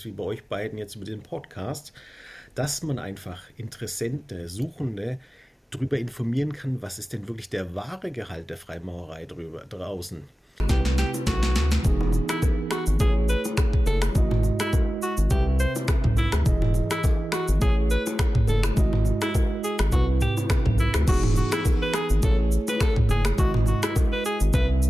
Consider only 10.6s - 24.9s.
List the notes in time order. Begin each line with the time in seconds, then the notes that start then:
Already playing: G#3 E4 F#4 D#5
10.67 C2 C3 C4 E4 G4, kick, snare, high bongo, low conga, shaker
10.72 B4
10.85 snare
10.98 G4, snare, shaker
11.14 low bongo, shaker
11.27 B1 F#4, kick, snare, high bongo, shaker
11.43 snare
11.55 D2, snare, high bongo, shaker
11.71 snare, low bongo, shaker
11.82 E1 E3 B3 D#4, kick, low conga, shaker
11.87 G#4
12.01 low bongo
12.12 low conga, shaker
12.29 E4, finger snap, cross-stick, shaker
12.42 kick, high bongo, shaker
12.71 F#4, finger snap, cross-stick, shaker
12.87 G#1, shaker
12.98 A1 A3 E4 G#4, kick, low conga, shaker
13.03 B4
13.09 C#5
13.29 B4, shaker
13.45 low bongo, shaker
13.57 finger snap, kick, cross-stick, high bongo, shaker
13.73 kick
13.86 F#1 A4, high bongo, shaker
14.02 finger snap, cross-stick, low bongo, shaker
14.13 G#1 G#3 E4 F#4, kick, low conga, shaker
14.18 D#5
14.31 mid tom, low bongo
14.43 low conga, shaker
14.60 E4, finger snap, cross-stick, shaker
14.73 kick, high bongo, shaker
15.02 F#4, shaker
15.17 G#1, shaker
15.28 C2 C3 C4 G4 B4, kick, low conga, shaker
15.33 E5
15.60 C5, shaker
15.76 low bongo, shaker
15.88 finger snap, kick, cross-stick, high bongo, shaker
16.04 B1, kick, mid tom
16.17 E4, high bongo, shaker
16.32 D2, finger snap, cross-stick, low bongo, shaker
16.44 E1 E3 E4 G#4, kick, low conga, shaker
16.49 D#5
16.62 mid tom, low bongo
16.74 low conga, shaker
16.91 E4, finger snap, cross-stick, shaker
17.04 kick, high bongo, shaker
17.32 F#4, finger snap, cross-stick, shaker
17.48 G#1, shaker
17.59 A1 A3 E4 G#4, kick, low conga, shaker
17.64 C#5
17.90 B4, shaker
18.06 low bongo, shaker
18.19 finger snap, kick, cross-stick, high bongo, shaker
18.35 kick, mid tom
18.47 F#1 A4, high bongo, shaker
18.63 finger snap, cross-stick, low bongo, shaker
18.74 G#1 G#3 E4 F#4, kick, low conga, shaker
18.80 D#5
18.93 mid tom, low bongo
19.05 low conga, shaker
19.22 E4, finger snap, cross-stick, low bongo, shaker
19.35 kick, high bongo, shaker
19.64 G#4, shaker
19.79 G#1, finger snap, cross-stick, shaker
19.90 C2 C3 C4 E4 F#4, kick, low conga, shaker
19.95 B4
20.21 G4, mid tom, shaker
20.37 low bongo, shaker
20.50 finger snap, kick, cross-stick, high bongo, shaker
20.65 B1, kick, mid tom
20.78 E4, high bongo, shaker
20.94 D2, finger snap, cross-stick, low bongo, shaker
21.05 E1 E3 B3 D#4 F#4, kick, crash, low conga, shaker
21.10 G#4
21.23 mid tom, low bongo
21.35 F#4, low conga, shaker
21.52 E4, finger snap, cross-stick, low bongo, shaker
21.65 kick, high bongo, shaker
21.82 B4
21.94 G#4, finger snap, cross-stick, shaker
22.10 G#1, shaker
22.21 A1 A3 E4 G#4 A4, kick, high bongo, low conga, shaker
22.26 C#5
22.52 shaker
22.68 B4, low bongo, shaker
22.80 A4, finger snap, kick, cross-stick, high bongo, shaker
22.96 kick, mid tom
23.09 F#1 G#4, high bongo, shaker
23.25 finger snap, cross-stick, shaker
23.36 G#1 G#3 E4 F#4, kick, low conga, shaker
23.41 D#5
23.54 mid tom, low bongo
23.66 F#4, low conga, shaker
23.83 E4, finger snap, cross-stick, low bongo, shaker
23.96 kick, high bongo, shaker
24.12 B4
24.25 G#4, shaker
24.40 G#1, shaker
24.51 C2 C3 C4 B4, kick, high bongo, low conga, shaker
24.56 E5
24.83 shaker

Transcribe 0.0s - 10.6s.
wie bei euch beiden jetzt über den Podcast, dass man einfach Interessente, Suchende darüber informieren kann, was ist denn wirklich der wahre Gehalt der Freimaurerei drüber, draußen.